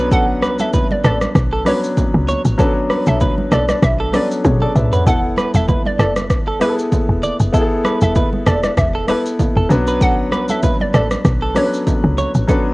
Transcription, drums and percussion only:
0.12 kick loud
0.12 shaker medium
0.42 cross-stick loud
0.42 high conga medium
0.42 shaker medium
0.59 high conga medium
0.59 shaker medium
0.74 kick loud
0.74 low conga medium
0.74 shaker medium
0.91 high conga medium
1.04 cross-stick loud
1.04 low conga medium
1.04 shaker medium
1.21 cross-stick medium
1.21 high conga medium
1.21 shaker medium
1.35 kick loud
1.35 cross-stick medium
1.35 shaker medium
1.66 cross-stick medium
1.66 open hi-hat medium
1.66 high conga medium
1.66 shaker medium
1.84 shaker medium
1.97 kick medium
1.97 low conga medium
1.97 shaker medium
2.28 low conga medium
2.28 shaker medium
2.45 shaker medium
2.59 kick loud
2.59 shaker medium
2.90 cross-stick loud
2.90 open hi-hat medium
2.90 high conga medium
2.90 shaker medium
3.06 high conga medium
3.06 shaker medium
3.21 kick loud
3.21 low conga medium
3.21 shaker medium
3.38 high conga medium
3.52 cross-stick medium
3.52 low conga medium
3.52 shaker medium
3.69 cross-stick medium
3.69 high conga medium
3.69 shaker medium
3.83 kick loud
3.83 cross-stick loud
3.83 shaker medium
4.13 cross-stick medium
4.13 open hi-hat medium
4.13 high conga medium
4.13 shaker medium
4.31 shaker medium
4.45 kick loud
4.45 high tom medium
4.45 low conga medium
4.45 shaker medium
4.76 mid tom medium
4.76 low conga medium
4.76 shaker medium
4.92 floor tom loud
4.92 shaker medium
5.06 kick loud
5.06 shaker medium
5.37 cross-stick medium
5.37 high conga medium
5.37 shaker medium
5.54 high conga medium
5.54 shaker medium
5.68 kick loud
5.68 low conga medium
5.68 shaker medium
5.85 high conga medium
5.99 cross-stick loud
5.99 low conga medium
5.99 shaker medium
6.16 cross-stick medium
6.16 high conga medium
6.16 shaker medium
6.30 kick loud
6.30 cross-stick medium
6.30 shaker medium
6.61 cross-stick medium
6.61 open hi-hat medium
6.61 high conga medium
6.61 shaker medium
6.79 shaker medium
6.92 kick loud
6.92 low conga medium
6.92 shaker medium
7.23 low conga medium
7.23 shaker medium
7.40 shaker medium
7.54 kick loud
7.54 shaker medium
7.84 cross-stick loud
7.84 high conga medium
7.84 shaker medium
8.01 high conga medium
8.01 shaker medium
8.16 kick loud
8.16 low conga medium
8.16 shaker medium
8.33 high conga medium
8.47 cross-stick loud
8.47 low conga medium
8.47 shaker medium
8.64 cross-stick loud
8.64 high conga medium
8.64 shaker medium
8.77 kick loud
8.77 cross-stick medium
8.77 shaker medium
9.08 cross-stick medium
9.08 open hi-hat medium
9.08 high conga medium
9.08 shaker medium
9.26 shaker medium
9.39 kick medium
9.39 low conga medium
9.39 shaker medium
9.71 low conga medium
9.71 shaker medium
9.87 shaker medium
10.01 kick loud
10.01 shaker medium
10.32 cross-stick loud
10.32 high conga medium
10.32 shaker medium
10.49 high conga medium
10.49 shaker medium
10.63 kick loud
10.63 low conga medium
10.63 shaker medium
10.80 high conga medium
10.94 cross-stick loud
10.94 low conga medium
10.94 shaker medium
11.11 cross-stick medium
11.11 high conga medium
11.11 shaker medium
11.25 kick loud
11.25 cross-stick medium
11.25 shaker medium
11.55 cross-stick medium
11.55 open hi-hat medium
11.55 high conga medium
11.55 shaker medium
11.74 shaker medium
11.87 kick loud
11.87 low conga medium
11.87 shaker medium
12.18 low conga medium
12.18 shaker medium
12.35 shaker medium
12.49 kick loud
12.49 shaker medium

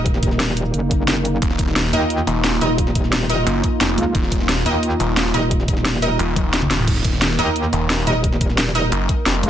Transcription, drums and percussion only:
0.06 kick loud
0.06 closed hi-hat medium
0.14 snare soft
0.23 kick loud
0.23 closed hi-hat medium
0.23 shaker medium
0.31 snare soft
0.40 snare loud
0.40 closed hi-hat medium
0.57 closed hi-hat medium
0.57 shaker medium
0.65 shaker soft
0.74 closed hi-hat medium
0.91 kick loud
0.91 closed hi-hat medium
0.91 shaker medium
1.08 snare loud
1.08 closed hi-hat medium
1.16 snare soft
1.16 shaker soft
1.25 closed hi-hat medium
1.25 shaker medium
1.42 kick loud
1.42 closed hi-hat medium
1.51 snare soft
1.59 kick loud
1.59 closed hi-hat medium
1.59 shaker medium
1.68 snare soft
1.76 snare loud
1.76 closed hi-hat medium
1.93 closed hi-hat medium
1.93 shaker medium
2.10 closed hi-hat medium
2.27 closed hi-hat medium
2.27 shaker medium
2.44 snare loud
2.44 closed hi-hat medium
2.61 closed hi-hat medium
2.61 shaker medium
2.78 kick loud
2.78 closed hi-hat medium
2.87 snare soft
2.95 kick loud
2.95 closed hi-hat medium
2.95 shaker medium
3.04 snare soft
3.12 snare loud
3.12 closed hi-hat medium
3.30 closed hi-hat medium
3.30 shaker medium
3.38 shaker soft
3.47 closed hi-hat medium
3.64 kick loud
3.64 closed hi-hat medium
3.64 shaker medium
3.81 snare loud
3.81 closed hi-hat medium
3.89 snare soft
3.89 shaker soft
3.98 closed hi-hat loud
3.98 shaker medium
4.15 kick loud
4.15 closed hi-hat medium
4.23 snare soft
4.32 kick loud
4.32 closed hi-hat medium
4.32 shaker medium
4.40 snare soft
4.49 snare loud
4.49 closed hi-hat medium
4.66 closed hi-hat loud
4.66 shaker medium
4.83 closed hi-hat medium
5.00 closed hi-hat medium
5.00 shaker medium
5.17 snare loud
5.17 closed hi-hat medium
5.34 closed hi-hat loud
5.34 shaker medium
5.51 kick loud
5.51 closed hi-hat medium
5.60 snare soft
5.68 kick loud
5.68 closed hi-hat medium
5.68 shaker medium
5.77 snare soft
5.85 snare loud
5.85 closed hi-hat medium
6.02 closed hi-hat loud
6.02 shaker medium
6.11 shaker soft
6.19 closed hi-hat medium
6.36 kick loud
6.36 closed hi-hat medium
6.36 high tom medium
6.36 shaker medium
6.53 snare loud
6.53 closed hi-hat medium
6.62 kick medium
6.62 snare soft
6.62 mid tom medium
6.62 shaker soft
6.71 snare loud
6.71 closed hi-hat medium
6.71 shaker medium
6.79 mid tom medium
6.88 kick loud
6.88 closed hi-hat medium
6.88 crash medium
6.96 snare soft
7.05 kick loud
7.05 closed hi-hat medium
7.05 shaker medium
7.13 snare soft
7.22 snare loud
7.22 closed hi-hat medium
7.39 closed hi-hat loud
7.39 shaker medium
7.56 closed hi-hat medium
7.73 closed hi-hat medium
7.73 shaker medium
7.90 snare loud
7.90 closed hi-hat medium
8.07 closed hi-hat loud
8.07 shaker medium
8.24 kick loud
8.24 closed hi-hat medium
8.32 snare soft
8.41 kick loud
8.41 closed hi-hat medium
8.41 shaker medium
8.49 snare soft
8.58 snare loud
8.58 closed hi-hat medium
8.75 closed hi-hat medium
8.75 shaker medium
8.84 shaker soft
8.92 closed hi-hat medium
9.09 kick loud
9.09 closed hi-hat medium
9.09 shaker medium
9.26 snare loud
9.26 closed hi-hat medium
9.35 snare soft
9.35 shaker soft
9.43 closed hi-hat medium
9.43 shaker medium

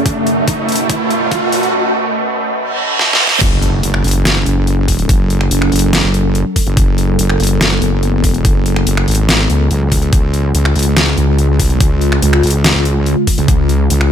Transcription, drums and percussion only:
0.06 kick loud
0.06 closed hi-hat medium
0.27 closed hi-hat medium
0.48 kick loud
0.48 closed hi-hat medium
0.69 closed hi-hat soft
0.72 closed hi-hat medium
0.76 closed hi-hat medium
0.90 kick loud
0.90 closed hi-hat medium
1.11 closed hi-hat medium
1.31 kick loud
1.31 closed hi-hat medium
1.52 open hi-hat medium
1.63 closed hi-hat soft
2.99 snare medium
3.13 snare medium
3.27 snare loud
3.41 kick loud
3.41 closed hi-hat medium
3.41 crash loud
3.62 closed hi-hat medium
3.83 closed hi-hat medium
3.94 finger snap medium
4.04 closed hi-hat medium
4.04 open hi-hat medium
4.11 closed hi-hat medium
4.25 finger snap medium
4.25 snare loud
4.25 closed hi-hat medium
4.46 closed hi-hat medium
4.67 closed hi-hat medium
4.88 kick medium
4.88 open hi-hat loud
4.99 closed hi-hat soft
5.09 kick loud
5.09 closed hi-hat medium
5.30 closed hi-hat medium
5.41 finger snap medium
5.51 closed hi-hat medium
5.62 finger snap medium
5.72 closed hi-hat medium
5.72 open hi-hat medium
5.79 closed hi-hat medium
5.93 snare loud
5.93 closed hi-hat medium
6.14 closed hi-hat medium
6.35 closed hi-hat medium
6.56 kick medium
6.56 open hi-hat loud
6.67 closed hi-hat soft
6.77 kick loud
6.77 closed hi-hat medium
6.98 closed hi-hat medium
7.19 closed hi-hat medium
7.30 finger snap medium
7.40 closed hi-hat medium
7.40 open hi-hat medium
7.47 closed hi-hat medium
7.61 finger snap medium
7.61 snare loud
7.61 closed hi-hat medium
7.82 closed hi-hat medium
8.03 closed hi-hat medium
8.24 kick medium
8.24 open hi-hat medium
8.34 closed hi-hat soft
8.45 kick loud
8.45 closed hi-hat medium
8.66 closed hi-hat medium
8.76 finger snap medium
8.87 closed hi-hat medium
8.97 finger snap medium
9.08 closed hi-hat medium
9.08 open hi-hat medium
9.15 closed hi-hat medium
9.29 snare loud
9.29 closed hi-hat medium
9.50 closed hi-hat medium
9.71 closed hi-hat medium
9.92 kick medium
9.92 open hi-hat medium
10.02 closed hi-hat soft
10.13 kick loud
10.13 closed hi-hat medium
10.34 closed hi-hat medium
10.55 closed hi-hat medium
10.65 finger snap medium
10.76 closed hi-hat medium
10.76 open hi-hat medium
10.83 closed hi-hat medium
10.97 finger snap medium
10.97 snare loud
10.97 closed hi-hat medium
11.18 closed hi-hat medium
11.38 closed hi-hat medium
11.60 kick medium
11.60 open hi-hat medium
11.70 closed hi-hat soft
11.80 kick loud
11.80 closed hi-hat medium
12.01 closed hi-hat medium
12.12 finger snap medium
12.22 closed hi-hat medium
12.33 finger snap medium
12.43 closed hi-hat medium
12.43 open hi-hat medium
12.50 closed hi-hat medium
12.64 snare loud
12.64 closed hi-hat medium
12.85 closed hi-hat medium
13.06 closed hi-hat soft
13.27 kick medium
13.27 open hi-hat medium
13.38 closed hi-hat soft
13.48 kick loud
13.48 closed hi-hat medium
13.69 closed hi-hat medium
13.90 closed hi-hat medium
14.01 finger snap medium

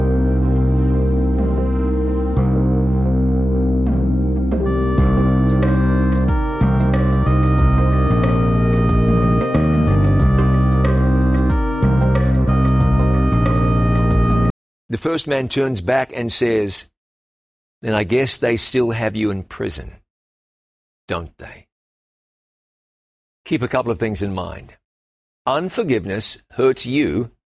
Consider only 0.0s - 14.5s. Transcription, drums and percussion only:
1.38 mid tom medium
3.86 mid tom medium
4.52 mid tom medium
4.98 kick loud
4.98 shaker medium
5.49 shaker soft
5.63 cross-stick medium
5.63 shaker medium
6.15 shaker soft
6.28 kick loud
6.28 shaker medium
6.61 mid tom medium
6.80 shaker soft
6.94 cross-stick medium
6.94 shaker medium
7.13 shaker soft
7.45 shaker soft
7.58 kick loud
7.58 shaker medium
8.10 shaker soft
8.24 cross-stick medium
8.24 shaker medium
8.76 shaker soft
8.89 kick loud
8.89 shaker medium
9.08 mid tom medium
9.41 shaker soft
9.55 cross-stick medium
9.55 shaker medium
9.74 mid tom medium
9.74 shaker soft
10.06 shaker soft
10.20 kick loud
10.20 shaker medium
10.71 shaker soft
10.85 cross-stick medium
10.85 shaker medium
11.37 shaker soft
11.50 kick loud
11.50 shaker medium
11.83 mid tom medium
12.02 shaker soft
12.15 cross-stick medium
12.15 shaker medium
12.35 shaker soft
12.67 shaker soft
12.80 kick loud
12.80 shaker medium
13.00 shaker soft
13.32 shaker soft
13.46 cross-stick medium
13.46 shaker soft
13.98 shaker soft
14.11 kick loud
14.11 shaker medium
14.30 mid tom medium
14.30 shaker soft

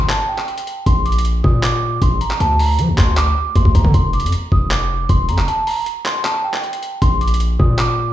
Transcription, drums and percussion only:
0.09 clap loud
0.09 closed hi-hat medium
0.38 clap medium
0.48 closed hi-hat soft
0.58 closed hi-hat medium
0.67 closed hi-hat medium
0.86 kick loud
0.86 closed hi-hat medium
1.06 closed hi-hat medium
1.12 closed hi-hat medium
1.19 closed hi-hat medium
1.25 closed hi-hat medium
1.44 kick loud
1.63 clap loud
1.63 closed hi-hat medium
2.02 kick loud
2.02 closed hi-hat medium
2.21 closed hi-hat medium
2.31 clap medium
2.40 closed hi-hat medium
2.59 open hi-hat medium
2.79 closed hi-hat medium
2.98 kick medium
2.98 clap loud
3.17 clap loud
3.17 closed hi-hat medium
3.56 kick medium
3.56 closed hi-hat medium
3.65 kick medium
3.75 kick loud
3.75 closed hi-hat medium
3.85 kick loud
3.94 kick loud
3.94 closed hi-hat medium
4.13 closed hi-hat medium
4.20 closed hi-hat medium
4.26 closed hi-hat medium
4.32 closed hi-hat medium
4.52 kick medium
4.71 clap loud
4.71 closed hi-hat medium
5.09 kick loud
5.09 closed hi-hat medium
5.29 closed hi-hat medium
5.38 clap medium
5.48 closed hi-hat medium
5.67 open hi-hat medium
5.86 closed hi-hat medium
6.06 clap loud
6.25 clap loud
6.25 closed hi-hat medium
6.54 clap medium
6.63 closed hi-hat soft
6.73 closed hi-hat medium
6.83 closed hi-hat medium
7.02 kick loud
7.02 closed hi-hat medium
7.21 closed hi-hat medium
7.28 closed hi-hat medium
7.34 closed hi-hat medium
7.40 closed hi-hat medium
7.60 kick loud
7.79 clap loud
7.79 closed hi-hat medium

